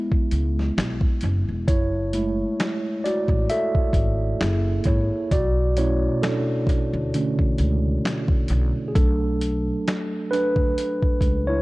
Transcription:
0.00 1.70 G#3 medium
0.00 1.69 B3 soft
0.00 1.69 E4 medium
0.12 muted upright bass stroke soft
0.12 kick medium
0.31 0.69 C#2 medium
0.31 closed hi-hat medium
0.59 snare soft
0.78 0.98 B1 loud
0.78 finger snap medium
0.78 snare loud
0.78 closed hi-hat medium
1.01 kick medium
1.21 1.44 F#1 loud
1.21 closed hi-hat medium
1.49 1.68 E1 medium
1.68 2.43 F#1 loud
1.68 2.14 E4 medium
1.68 3.00 C#5 medium
1.68 kick loud
1.68 closed hi-hat medium
2.13 3.46 G#3 medium
2.13 3.46 A3 medium
2.13 3.46 E4 medium
2.13 closed hi-hat medium
2.60 finger snap medium
2.60 snare loud
2.60 closed hi-hat medium
3.04 3.47 F#4 medium
3.04 3.51 D5 medium
3.04 closed hi-hat medium
3.28 3.45 A1 loud
3.28 kick medium
3.50 4.83 A4 medium
3.50 4.90 E5 loud
3.50 closed hi-hat medium
3.75 muted upright bass stroke soft
3.75 kick medium
3.93 4.31 G#1 loud
3.93 kick medium
3.93 closed hi-hat medium
4.41 4.78 F#1 medium
4.41 5.04 A#3 medium
4.41 4.87 E4 medium
4.41 5.03 G#4 medium
4.41 finger snap medium
4.41 snare loud
4.41 closed hi-hat medium
4.84 5.07 G#1 medium
4.84 5.33 C#5 medium
4.84 kick medium
4.84 closed hi-hat medium
4.88 5.29 E4 medium
5.31 6.06 B1 medium
5.31 5.75 F#4 medium
5.31 5.79 D5 loud
5.31 kick loud
5.31 closed hi-hat medium
5.77 8.91 B2 medium
5.77 7.13 A3 soft
5.77 7.14 C#4 medium
5.77 6.20 E4 medium
5.77 6.24 C#5 medium
5.77 closed hi-hat medium
6.22 8.46 D4 medium
6.22 8.46 A4 medium
6.22 finger snap medium
6.22 snare loud
6.22 closed hi-hat medium
6.67 kick loud
6.67 closed hi-hat medium
6.93 7.10 D2 loud
7.14 7.55 D3 medium
7.14 7.55 A3 soft
7.14 7.56 C#4 medium
7.14 closed hi-hat medium
7.39 muted upright bass stroke soft
7.39 kick medium
7.58 7.96 C#2 medium
7.58 closed hi-hat medium
8.05 finger snap medium
8.05 snare loud
8.05 closed hi-hat medium
8.28 kick loud
8.48 8.71 B1 loud
8.48 closed hi-hat medium
8.88 8.95 G#4 medium
8.95 9.70 B1 loud
8.95 10.28 F#3 medium
8.95 10.28 A3 soft
8.95 10.28 D4 medium
8.95 10.28 A4 medium
8.95 kick loud
8.95 closed hi-hat medium
9.41 closed hi-hat medium
9.88 finger snap loud
9.88 snare loud
9.88 closed hi-hat medium
10.31 11.44 D4 medium
10.31 11.44 B4 loud
10.31 closed hi-hat medium
10.56 10.73 D2 medium
10.56 kick medium
10.78 closed hi-hat medium
11.03 muted upright bass stroke soft
11.03 kick medium
11.21 11.59 C#2 medium
11.21 kick medium
11.21 closed hi-hat medium
11.47 11.62 E4 medium
11.47 11.62 C#5 loud

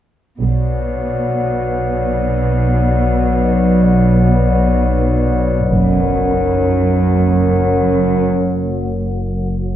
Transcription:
0.39 5.65 B1 soft
0.39 1.25 B1 soft
0.39 5.65 B2 soft
0.39 5.65 C#5 soft
0.39 5.65 D5 soft
0.39 5.65 F#5 soft
5.69 6.54 F#1 soft
5.69 9.75 F#1 medium
5.69 8.30 F#2 soft
5.69 8.35 A#4 soft
5.69 8.35 C#5 soft
5.69 8.30 F#5 soft

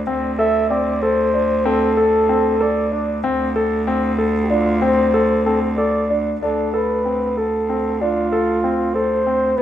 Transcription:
0.06 3.23 D2 medium
0.06 0.31 C4 medium
0.39 0.63 A4 medium
0.39 0.68 E5 loud
0.70 0.95 C4 medium
0.70 1.04 D5 medium
1.02 1.27 A4 medium
1.02 1.67 C5 medium
1.34 1.58 D4 medium
1.65 1.90 C4 medium
1.65 2.63 A4 medium
1.97 2.21 A4 medium
2.29 2.53 C4 medium
2.61 2.84 A4 medium
2.61 3.08 D5 medium
2.92 3.16 D4 medium
3.23 6.37 D2 loud
3.23 3.47 C4 medium
3.56 3.79 A4 medium
3.87 4.11 C4 medium
4.18 4.42 A4 medium
4.43 4.51 G4 medium
4.50 4.74 D4 medium
4.50 4.84 F4 medium
4.82 5.06 C4 medium
4.82 5.45 C5 medium
5.14 5.38 A4 medium
5.45 5.70 C4 medium
5.45 5.60 A4 medium
5.77 6.02 A4 medium
5.77 6.22 D5 medium
6.10 6.34 D4 medium
6.42 9.58 D2 medium
6.42 6.66 D4 medium
6.42 6.76 A4 medium
6.74 6.98 A4 medium
6.74 7.40 B4 medium
7.05 7.29 C4 medium
7.37 7.61 A4 medium
7.37 8.03 A4 medium
7.69 7.93 C4 medium
8.01 8.25 D4 medium
8.01 8.96 F4 medium
8.32 8.56 A4 medium
8.64 8.88 C4 medium
8.94 9.19 A4 medium
8.94 9.59 C5 medium
9.27 9.50 C4 medium
9.57 9.61 D2 medium
9.57 9.61 B3 medium
9.57 9.61 B4 loud

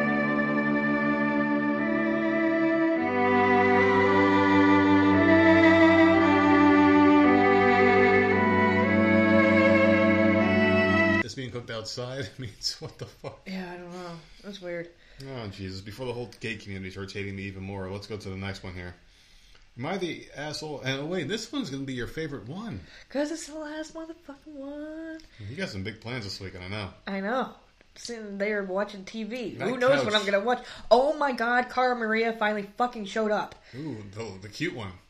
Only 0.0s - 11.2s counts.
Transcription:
0.00 2.78 D2 soft
0.00 2.40 A3 soft
0.00 0.24 B3 soft
0.00 2.75 D5 soft
0.22 0.56 C4 soft
0.55 1.80 D4 soft
1.79 2.97 E4 soft
2.97 7.20 G2 medium
2.97 3.81 B3 medium
2.97 5.16 G4 medium
2.97 5.15 B4 medium
3.80 4.08 C4 medium
4.06 5.14 D4 medium
5.13 6.21 D4 medium
5.13 6.19 E4 medium
5.13 5.67 A4 medium
5.66 7.24 G4 medium
6.19 7.25 D4 medium
6.19 6.72 E4 medium
6.72 7.26 F#4 medium
7.24 11.22 G2 medium
7.24 8.33 B3 medium
7.24 8.32 G4 medium
7.24 7.80 G4 medium
7.79 8.34 A4 medium
8.31 11.22 A3 medium
8.31 8.85 F#4 medium
8.31 8.86 B4 medium
8.84 10.41 E4 medium
8.84 10.41 C#5 medium
10.39 10.91 F#4 medium
10.39 11.22 E5 medium
10.91 11.22 E4 medium

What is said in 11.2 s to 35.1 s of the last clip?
that's being cooked outside? I mean, it's, what the fuck? Yeah, I don't know. That's weird. Oh Jesus! Before the whole gay community starts hating me even more, let's go to the next one here. Am I the asshole? And oh, wait, this one's going to be your favorite one. Cause it's the last motherfucking one. You got some big plans this weekend, I know. I know. Sitting there watching TV. That Who knows couch. what I'm gonna watch? Oh my god, Cara Maria finally fucking showed up. Ooh, the, the cute one.